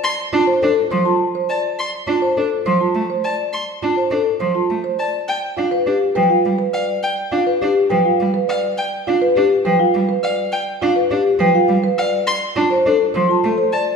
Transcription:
<<
  \new Staff \with { instrumentName = "Violin" } { \time 3/4 \key g \mixolydian \tempo 4 = 103 c'''16 r2 r16 a''16 r16 | c'''16 r2 r16 a''16 r16 | c'''16 r2 r16 a''16 r16 | g''16 r2 r16 f''16 r16 |
g''16 r2 r16 f''16 r16 | g''16 r2 r16 f''16 r16 | g''16 r2 r16 f''16 r16 | c'''16 r2 r16 a''16 r16 | }
  \new Staff \with { instrumentName = "Vibraphone" } { \time 3/4 \key g \mixolydian r8 a''16 c''16 a'16 r16 c'''16 a''16 r8 d''16 r16 | r8 a''16 c''16 a'16 r16 c'''16 a''16 r8 d''16 r16 | r8 a''16 c''16 a'16 r16 c'''16 a''16 r8 d''16 r16 | r8 f''16 b'16 g'16 r16 g''16 f''16 r8 d''16 r16 |
r8 f''16 b'16 g'16 r16 g''16 f''16 r8 d''16 r16 | r8 f''16 b'16 g'16 r16 g''16 f''16 r8 d''16 r16 | r8 f''16 b'16 g'16 r16 g''16 f''16 r8 d''16 r16 | r8 a''16 c''16 a'16 r16 c'''16 a''16 a'16 r16 d''16 r16 | }
  \new Staff \with { instrumentName = "Marimba" } { \time 3/4 \key g \mixolydian r8 f'16 c''16 r8 c''16 f'16 r16 c''16 r8 | r8 f'16 c''16 r8 c''16 f'16 r16 c''16 r8 | r8 f'16 c''16 r8 c''16 f'16 r16 c''16 r8 | r8 f'16 b'16 r8 b'16 f'16 r16 b'16 r8 |
r8 f'16 b'16 r8 b'16 f'16 r16 b'16 r8 | r8 f'16 b'16 r8 b'16 f'16 r16 b'16 r8 | r8 f'16 b'16 r8 b'16 f'16 r16 b'16 r8 | r8 f'16 c''16 r8 c''16 f'16 r16 c''16 r8 | }
  \new Staff \with { instrumentName = "Cello" } { \time 3/4 \key g \mixolydian r8 d'16 r16 d'16 r16 f16 r4 r16 | r8 d'16 r16 d'16 r16 f16 r16 a16 r8. | r8 d'16 r16 d'16 r16 f16 r16 a16 r8. | r8 d'16 r16 d'16 r16 f16 r16 g16 r8. |
r8 d'16 r16 d'16 r16 f16 r16 g16 r8. | r8 d'16 r16 d'16 r16 f16 r16 g16 r8. | r8 d'16 r16 d'16 r16 f16 r16 g16 r8. | r8 d'16 r16 d'16 r16 f16 r16 a16 r8. | }
>>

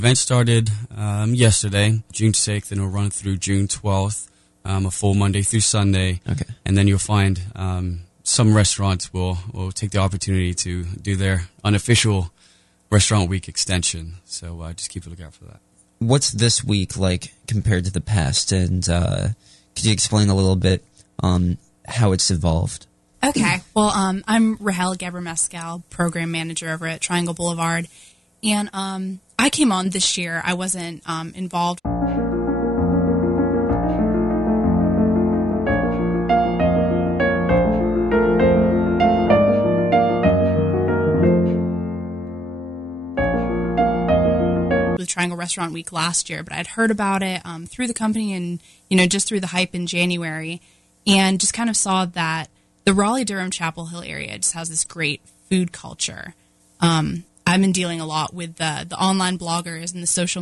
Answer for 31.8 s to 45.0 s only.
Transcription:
<<
  \new Staff \with { instrumentName = "Grand piano" } { \time 6/8 \key bes \minor \tempo 4. = 65 r2. | r2. | des''4 f''8 ees''4 des''8 | c''4 bes'8 c''4 f''8 |
d''4 f''8 ees''4 bes'8 | c''4. r4. | des''4 f''8 ees''4 des''8 | }
  \new Staff \with { instrumentName = "Grand piano" } { \time 6/8 \key bes \minor bes,,16 des'16 bes16 f'16 des'16 bes16 f,16 des'16 bes16 f'16 des'16 bes16 | bes,,16 ees'16 a16 f'16 ees'16 a16 f,16 ees'16 a16 f'16 ees'16 a16 | bes,,16 bes16 f16 f'16 bes16 f16 f,16 bes16 f16 f'16 bes16 f16 | bes,,16 a16 f16 f'16 a16 f16 f,16 a16 f16 f'16 a16 f16 |
aes,16 bes16 f16 f'16 bes16 f16 ges,16 bes16 ees16 ges'16 bes16 ees16 | <f, f a f'>2. | bes,,16 bes16 f16 f'16 bes16 f16 f,16 bes16 f16 f'16 bes16 f16 | }
>>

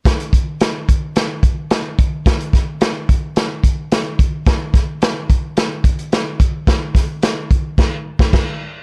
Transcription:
\new DrumStaff \with { instrumentName = "Drums" } \drummode { \time 4/4 \tempo 4 = 109 <hh bd sn>16 hh16 <hh bd>8 <hh sn>8 <hh bd>8 <hh sn>8 <hh bd>8 <hh sn>8 <hh bd>8 | <hh bd sn>16 hh16 <hh bd sn>8 <hh sn>8 <hh bd>8 <hh sn>8 <hh bd>8 <hh sn>8 <hh bd>8 | <hh bd sn>8 <hh bd sn>8 <hh sn>8 <hh bd>8 <hh sn>8 <hh bd>16 hh16 <hh sn>8 <hh bd>8 | <hh bd sn>8 <hh bd sn>8 <hh sn>8 <hh bd>8 <cymc bd sn>8. <bd sn>16 <cymc bd sn>4 | }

